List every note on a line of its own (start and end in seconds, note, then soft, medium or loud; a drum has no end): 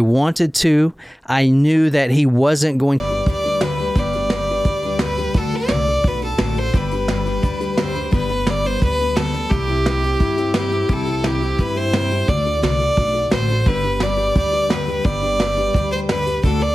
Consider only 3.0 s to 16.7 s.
3.00 3.19 G1 medium
3.00 3.26 D5 medium
3.10 3.26 G3 soft
3.10 3.26 D4 soft
3.10 3.27 G4 soft
3.10 3.27 B4 soft
3.10 closed hi-hat soft
3.26 3.88 D2 medium
3.26 3.44 G3 soft
3.26 3.44 D4 medium
3.26 3.44 G4 medium
3.26 3.43 B4 medium
3.26 kick medium
3.26 closed hi-hat medium
3.31 3.65 D5 medium
3.44 3.61 G3 soft
3.44 3.62 D4 soft
3.44 3.62 G4 soft
3.44 3.61 B4 soft
3.44 closed hi-hat medium
3.61 3.79 G2 medium
3.61 3.79 D3 medium
3.61 3.79 G3 medium
3.61 3.79 D4 medium
3.61 3.79 G4 medium
3.61 3.79 B4 medium
3.61 4.00 B4 medium
3.61 snare loud
3.61 closed hi-hat medium
3.78 3.96 G3 soft
3.78 3.96 D4 soft
3.78 3.96 G4 soft
3.78 3.96 B4 medium
3.78 closed hi-hat medium
3.95 4.58 G1 medium
3.95 4.13 G2 medium
3.95 4.14 D3 medium
3.95 4.14 G3 medium
3.95 4.14 D4 medium
3.95 4.14 G4 medium
3.95 4.13 B4 medium
3.95 5.01 D5 medium
3.95 kick loud
3.95 closed hi-hat medium
4.13 4.32 G3 soft
4.13 4.32 D4 soft
4.13 4.32 G4 soft
4.13 4.31 B4 medium
4.13 closed hi-hat medium
4.30 4.49 G2 medium
4.30 4.49 D3 medium
4.30 4.49 G3 medium
4.30 4.49 D4 medium
4.30 4.50 G4 medium
4.30 snare loud
4.30 closed hi-hat medium
4.34 4.49 B4 medium
4.47 4.66 D4 soft
4.47 4.66 G4 medium
4.47 4.66 B4 medium
4.47 closed hi-hat medium
4.52 4.65 G3 medium
4.65 5.27 D2 medium
4.65 4.83 G3 medium
4.65 4.84 D4 medium
4.65 4.84 G4 medium
4.65 4.83 B4 medium
4.65 kick loud
4.65 closed hi-hat medium
4.82 5.01 D4 soft
4.82 5.01 G4 medium
4.82 5.00 B4 medium
4.82 closed hi-hat medium
4.86 5.00 G3 soft
4.99 5.18 G2 medium
4.99 5.18 D3 medium
4.99 5.18 G3 medium
4.99 5.18 D4 medium
4.99 5.17 G4 medium
4.99 5.17 B4 medium
4.99 5.39 B4 medium
4.99 snare loud
4.99 closed hi-hat medium
5.17 5.36 G3 soft
5.17 5.35 D4 soft
5.17 5.35 G4 medium
5.17 5.35 B4 medium
5.17 closed hi-hat medium
5.34 5.66 D2 medium
5.34 5.53 D3 medium
5.34 5.53 A3 medium
5.34 5.53 D4 medium
5.34 5.53 F#4 medium
5.34 5.52 A4 medium
5.34 5.57 A4 medium
5.34 kick loud
5.34 closed hi-hat medium
5.51 5.71 F#4 soft
5.51 5.70 A4 soft
5.51 closed hi-hat medium
5.55 5.70 D4 soft
5.55 6.09 D5 medium
5.68 5.99 C2 medium
5.68 5.87 D3 medium
5.68 5.88 A3 medium
5.68 5.88 D4 medium
5.68 5.88 F#4 medium
5.68 5.87 A4 medium
5.68 snare loud
5.68 closed hi-hat medium
5.86 6.04 D4 soft
5.86 6.04 F#4 soft
5.86 6.05 A4 soft
5.86 closed hi-hat soft
6.04 6.34 B1 medium
6.04 6.21 A3 soft
6.04 6.22 D4 medium
6.04 6.22 F#4 medium
6.04 6.21 A4 medium
6.04 6.23 B4 medium
6.04 kick loud
6.04 closed hi-hat medium
6.22 6.40 D4 soft
6.22 6.40 F#4 soft
6.22 6.39 A4 medium
6.22 6.60 A4 medium
6.22 closed hi-hat medium
6.38 6.68 A1 medium
6.38 6.57 D3 medium
6.38 6.57 A3 medium
6.38 6.57 D4 medium
6.38 6.57 F#4 medium
6.38 6.55 A4 medium
6.38 snare loud
6.38 closed hi-hat medium
6.56 6.73 D4 soft
6.56 6.74 F#4 soft
6.56 6.74 A4 soft
6.56 6.78 C5 medium
6.56 closed hi-hat medium
6.74 7.36 G1 medium
6.74 6.91 G2 medium
6.74 6.91 D3 medium
6.74 6.91 G3 medium
6.74 6.91 D4 medium
6.74 6.92 G4 medium
6.74 6.91 B4 medium
6.74 7.79 B4 medium
6.74 kick loud
6.74 closed hi-hat medium
6.91 7.07 G3 soft
6.91 7.08 D4 soft
6.91 7.08 G4 soft
6.91 7.09 B4 soft
6.91 closed hi-hat medium
7.08 7.26 G2 medium
7.08 7.26 D3 medium
7.08 7.25 G3 medium
7.08 7.25 D4 medium
7.08 7.24 G4 medium
7.08 7.23 B4 medium
7.08 snare loud
7.08 closed hi-hat medium
7.25 7.41 G3 soft
7.25 7.42 D4 soft
7.25 7.43 G4 soft
7.25 7.42 B4 soft
7.25 closed hi-hat medium
7.42 8.05 D2 medium
7.42 7.60 G3 medium
7.42 7.60 D4 medium
7.42 7.59 G4 medium
7.42 7.58 B4 medium
7.42 kick medium
7.42 closed hi-hat medium
7.60 7.77 G3 soft
7.60 7.77 D4 soft
7.60 7.77 G4 soft
7.60 7.77 B4 medium
7.60 closed hi-hat medium
7.77 7.95 G2 medium
7.77 7.95 D3 medium
7.77 7.94 G3 medium
7.77 7.94 D4 medium
7.77 7.93 G4 medium
7.77 7.92 B4 medium
7.77 8.11 C5 medium
7.77 snare loud
7.77 closed hi-hat medium
7.94 8.10 G3 soft
7.94 8.11 D4 soft
7.94 8.12 G4 soft
7.94 8.11 B4 medium
7.94 closed hi-hat medium
8.11 8.74 G1 medium
8.11 8.29 G2 medium
8.11 8.29 D3 medium
8.11 8.29 G3 medium
8.11 8.29 B3 medium
8.11 8.29 D4 medium
8.11 8.28 B4 medium
8.11 kick loud
8.11 closed hi-hat medium
8.15 8.51 B4 medium
8.29 8.45 G3 soft
8.29 8.46 B3 soft
8.29 8.46 D4 soft
8.29 8.46 B4 soft
8.29 closed hi-hat medium
8.46 8.64 G2 medium
8.46 8.64 D3 medium
8.46 8.64 G3 medium
8.46 8.64 B3 medium
8.46 8.64 D4 medium
8.46 8.63 B4 medium
8.46 8.68 D5 medium
8.46 snare loud
8.46 closed hi-hat medium
8.64 8.80 G3 soft
8.64 8.80 B3 soft
8.64 8.81 D4 soft
8.64 8.82 B4 medium
8.64 8.83 C5 medium
8.64 closed hi-hat medium
8.81 9.44 D2 medium
8.81 8.99 G3 medium
8.81 8.99 B3 medium
8.81 8.98 D4 medium
8.81 8.97 B4 medium
8.81 9.17 B4 loud
8.81 kick loud
8.81 closed hi-hat medium
8.99 9.16 G3 soft
8.99 9.16 B3 soft
8.99 9.17 D4 soft
8.99 9.16 B4 soft
8.99 closed hi-hat medium
9.16 9.34 G2 medium
9.16 9.34 D3 medium
9.16 9.34 G3 medium
9.16 9.34 B3 medium
9.16 9.33 D4 medium
9.16 9.52 A4 medium
9.16 9.32 B4 medium
9.16 snare loud
9.16 closed hi-hat medium
9.34 9.49 G3 soft
9.34 9.50 B3 soft
9.34 9.51 D4 soft
9.34 9.51 B4 soft
9.34 closed hi-hat medium
9.50 10.13 C2 medium
9.50 9.68 C3 medium
9.50 9.68 G3 medium
9.50 9.68 C4 medium
9.50 9.67 E4 medium
9.50 10.54 G4 medium
9.50 9.66 G4 medium
9.50 kick loud
9.50 closed hi-hat medium
9.67 9.85 C4 soft
9.67 9.85 E4 soft
9.67 9.85 G4 soft
9.67 closed hi-hat medium
9.85 10.03 C3 medium
9.85 10.03 G3 medium
9.85 10.03 C4 medium
9.85 10.02 E4 medium
9.85 10.01 G4 medium
9.85 snare loud
9.85 closed hi-hat medium
10.02 10.18 C4 soft
10.02 10.19 E4 medium
10.02 10.20 G4 medium
10.02 closed hi-hat medium
10.19 10.82 G2 medium
10.19 10.37 G3 medium
10.19 10.37 C4 medium
10.19 10.36 E4 medium
10.19 10.35 G4 medium
10.19 kick loud
10.19 closed hi-hat medium
10.36 10.53 C4 soft
10.36 10.54 E4 soft
10.36 10.54 G4 medium
10.36 closed hi-hat medium
10.54 10.72 C3 medium
10.54 10.72 G3 medium
10.54 10.72 C4 medium
10.54 10.71 E4 medium
10.54 10.70 G4 medium
10.54 10.95 G4 medium
10.54 snare loud
10.54 closed hi-hat medium
10.72 10.88 C4 soft
10.72 10.88 E4 soft
10.72 10.88 G4 medium
10.72 closed hi-hat medium
10.88 11.51 C2 medium
10.88 11.06 C3 medium
10.88 11.06 G3 medium
10.88 11.07 C4 medium
10.88 11.06 E4 medium
10.88 11.05 G4 medium
10.88 kick loud
10.88 closed hi-hat medium
10.93 11.27 A4 medium
11.06 11.23 C4 soft
11.06 11.23 E4 soft
11.06 11.24 G4 soft
11.06 closed hi-hat medium
11.23 11.41 C3 medium
11.23 11.41 G3 medium
11.23 11.41 C4 medium
11.23 11.41 E4 medium
11.23 11.40 G4 medium
11.23 11.61 G4 medium
11.23 snare loud
11.23 closed hi-hat medium
11.41 11.58 C4 soft
11.41 11.59 E4 soft
11.41 11.59 G4 medium
11.41 closed hi-hat medium
11.58 12.21 G2 medium
11.58 11.76 G3 medium
11.58 11.76 C4 medium
11.58 11.75 E4 medium
11.58 11.74 G4 medium
11.58 11.78 B4 medium
11.58 kick medium
11.58 closed hi-hat medium
11.75 11.92 C4 soft
11.75 11.93 E4 soft
11.75 11.93 G4 soft
11.75 12.30 C5 loud
11.75 closed hi-hat soft
11.93 12.10 C3 medium
11.93 12.11 G3 medium
11.93 12.11 C4 medium
11.93 12.11 E4 medium
11.93 12.10 G4 medium
11.93 snare loud
11.93 closed hi-hat medium
12.11 12.28 C4 soft
12.11 12.28 E4 soft
12.11 12.28 G4 medium
12.11 closed hi-hat medium
12.27 12.59 D2 medium
12.27 12.45 D3 medium
12.27 12.45 A3 medium
12.27 12.45 D4 medium
12.27 12.45 F#4 medium
12.27 12.44 A4 medium
12.27 12.63 D5 medium
12.27 kick loud
12.27 closed hi-hat medium
12.45 12.62 D4 soft
12.45 12.63 F#4 soft
12.45 12.62 A4 medium
12.45 closed hi-hat medium
12.62 12.92 C2 medium
12.62 12.80 D3 medium
12.62 12.80 A3 medium
12.62 12.80 D4 medium
12.62 12.79 F#4 medium
12.62 12.78 A4 medium
12.62 13.29 D5 loud
12.62 snare loud
12.62 closed hi-hat medium
12.79 12.97 D4 soft
12.79 12.97 F#4 soft
12.79 12.97 A4 soft
12.79 closed hi-hat medium
12.97 13.27 B1 medium
12.97 13.15 A3 medium
12.97 13.14 D4 medium
12.97 13.13 F#4 medium
12.97 13.12 A4 medium
12.97 kick loud
12.97 closed hi-hat medium
13.14 13.32 D4 soft
13.14 13.32 F#4 medium
13.14 13.31 A4 medium
13.14 closed hi-hat medium
13.31 13.61 A1 medium
13.31 13.49 D3 medium
13.31 13.50 A3 medium
13.31 13.50 D4 medium
13.31 13.50 F#4 medium
13.31 13.48 A4 medium
13.31 13.69 C5 medium
13.31 snare loud
13.31 closed hi-hat medium
13.49 13.66 D4 soft
13.49 13.67 F#4 soft
13.49 13.67 A4 soft
13.49 closed hi-hat medium
13.66 14.28 G1 medium
13.66 13.84 G2 medium
13.66 13.84 D3 medium
13.66 13.84 G3 medium
13.66 13.83 D4 medium
13.66 13.83 G4 medium
13.66 14.04 B4 medium
13.66 13.82 B4 medium
13.66 kick loud
13.66 closed hi-hat medium
13.83 13.99 G3 soft
13.83 14.00 D4 soft
13.83 14.00 G4 soft
13.83 13.99 B4 soft
13.83 closed hi-hat medium
14.00 14.18 G2 soft
14.00 14.18 D3 medium
14.00 14.17 G3 medium
14.00 14.17 D4 medium
14.00 14.16 G4 medium
14.00 14.16 B4 medium
14.00 14.37 D5 medium
14.00 snare loud
14.00 closed hi-hat medium
14.17 14.33 G3 soft
14.17 14.34 D4 soft
14.17 14.34 G4 soft
14.17 14.35 B4 medium
14.17 closed hi-hat medium
14.34 14.97 D2 medium
14.34 14.52 G3 medium
14.34 14.52 D4 medium
14.34 14.52 G4 medium
14.34 14.51 B4 medium
14.34 14.73 D5 loud
14.34 kick medium
14.34 closed hi-hat medium
14.52 14.68 G3 soft
14.52 14.68 D4 soft
14.52 14.69 G4 soft
14.52 14.69 B4 soft
14.52 closed hi-hat medium
14.69 14.87 G2 medium
14.69 14.87 D3 medium
14.69 14.87 G3 medium
14.69 14.87 D4 medium
14.69 14.86 G4 medium
14.69 14.86 B4 medium
14.69 15.07 B4 medium
14.69 snare loud
14.69 closed hi-hat medium
14.87 15.03 G3 soft
14.87 15.03 D4 soft
14.87 15.03 G4 soft
14.87 15.04 B4 medium
14.87 closed hi-hat medium
15.03 15.67 G1 medium
15.03 15.22 G2 medium
15.03 15.22 D3 medium
15.03 15.22 G3 medium
15.03 15.22 D4 medium
15.03 15.22 G4 medium
15.03 15.20 B4 medium
15.03 15.91 D5 loud
15.03 kick loud
15.03 closed hi-hat medium
15.21 15.38 G3 soft
15.21 15.38 D4 soft
15.21 15.39 G4 medium
15.21 15.39 B4 soft
15.21 closed hi-hat medium
15.39 15.57 G2 medium
15.39 15.57 D3 medium
15.39 15.57 G3 medium
15.39 15.56 D4 medium
15.39 15.56 G4 medium
15.39 15.55 B4 medium
15.39 snare loud
15.39 closed hi-hat medium
15.56 15.72 G3 medium
15.56 15.73 D4 soft
15.56 15.74 G4 medium
15.56 15.74 B4 medium
15.56 closed hi-hat medium
15.73 16.36 D2 medium
15.73 15.91 G3 medium
15.73 15.92 D4 medium
15.73 15.91 G4 medium
15.73 15.90 B4 medium
15.73 kick loud
15.73 closed hi-hat medium
15.92 16.09 G3 soft
15.92 16.09 D4 soft
15.92 16.10 G4 medium
15.92 16.09 B4 soft
15.92 16.00 C5 medium
15.92 closed hi-hat medium
16.09 16.26 G2 medium
16.09 16.27 D3 medium
16.09 16.27 G3 medium
16.09 16.26 D4 medium
16.09 16.25 G4 medium
16.09 16.41 B4 medium
16.09 16.25 B4 medium
16.09 snare loud
16.09 closed hi-hat medium
16.26 16.43 G3 soft
16.26 16.43 D4 soft
16.26 16.44 G4 soft
16.26 16.43 B4 soft
16.26 closed hi-hat medium
16.43 16.74 D2 medium
16.43 16.61 D3 medium
16.43 16.61 A3 medium
16.43 16.61 D4 medium
16.43 16.60 F#4 medium
16.43 16.63 A4 medium
16.43 16.59 A4 medium
16.43 kick loud
16.43 closed hi-hat medium
16.60 16.74 D4 soft
16.60 16.74 F#4 soft
16.60 16.74 A4 soft
16.60 16.74 D5 medium
16.60 closed hi-hat medium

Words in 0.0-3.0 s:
wanted to. I knew that he wasn't going